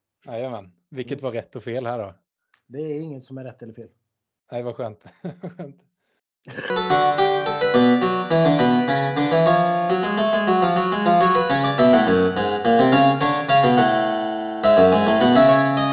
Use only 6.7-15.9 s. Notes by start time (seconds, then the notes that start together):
Already playing: F#3
6.76 A4
6.90 D3 F#4
7.18 G4
7.46 A4
7.61 B4
7.74 B2 D5
8.02 F#3
8.31 E3
8.45 D3
8.59 B2 B4
8.88 C#3
9.17 D3
9.32 E3
9.46 F3 C#5
9.90 F#3
10.03 G#3
10.18 A3
10.33 G#3
10.47 F#3
10.62 F3
10.76 F#3
10.92 G#3
11.05 F3
11.21 F#3 C#5
11.35 B4
11.50 C#3 C#5
11.64 D5
11.78 B2 E5
11.93 A2 F#5
12.07 F#2
12.37 G#2
12.65 A#2
12.79 C3
12.92 C#3 F5
13.21 D3 C#5
13.49 C#3 F5
13.64 B2
13.77 A2 F#5
14.64 G#2 E5
14.77 F#2
14.92 G#2 G#5
15.07 A2
15.21 B2 F#5
15.35 C#3 E5
15.49 C#5
15.77 D#5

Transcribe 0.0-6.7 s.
Jajamän. Vilket var rätt och fel här då? Det är inget som är rätt eller fel. Nej, vad skönt. Skönt.